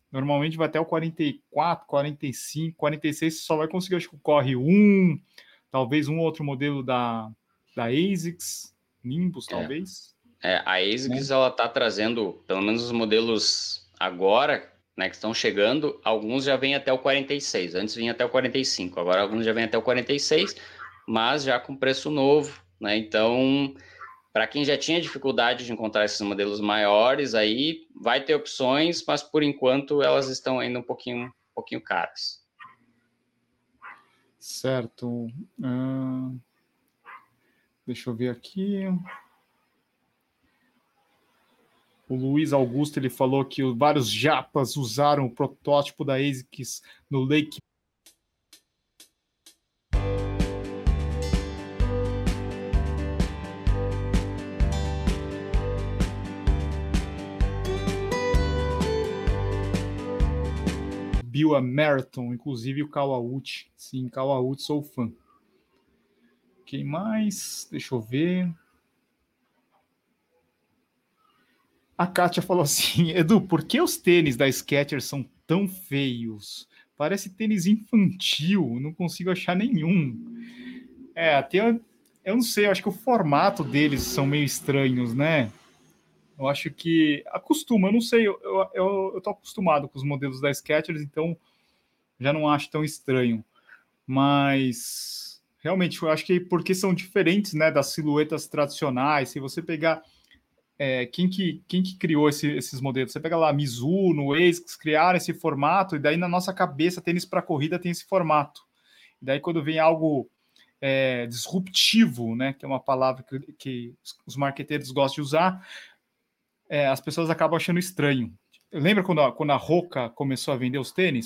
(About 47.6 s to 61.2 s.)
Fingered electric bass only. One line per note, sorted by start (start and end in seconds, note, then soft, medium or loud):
49.93 50.61 G1 medium
50.87 51.55 D2 medium
51.80 52.48 G1 medium
52.73 53.42 D2 medium
53.67 54.35 G1 medium
54.60 55.28 D2 medium
55.54 56.22 G1 medium
56.47 57.15 D2 medium
57.40 58.09 G1 medium
58.34 59.02 D2 medium
59.27 59.95 G1 medium
60.21 60.88 D2 medium
61.14 61.21 G1 medium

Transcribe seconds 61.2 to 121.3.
Biwa Marathon, inclusive o Kawauchi. Sim, Kawauchi sou fã. Quem mais? Deixa eu ver. A Kátia falou assim: Edu, por que os tênis da Skechers são tão feios? Parece tênis infantil, não consigo achar nenhum. É, até eu não sei, eu acho que o formato deles são meio estranhos, né? Eu acho que acostuma, eu não sei, eu, eu, eu, eu tô acostumado com os modelos da Skechers, então já não acho tão estranho. Mas realmente, eu acho que porque são diferentes, né, das silhuetas tradicionais. Se você pegar é, quem, que, quem que criou esse, esses modelos, você pega lá Mizuno, ASICS, criaram esse formato, e daí na nossa cabeça, tênis para corrida tem esse formato. E daí quando vem algo é, disruptivo, né, que é uma palavra que, que os marqueteiros gostam de usar, é, as pessoas acabam achando estranho. Lembra quando a, quando a Roca começou a vender os tênis?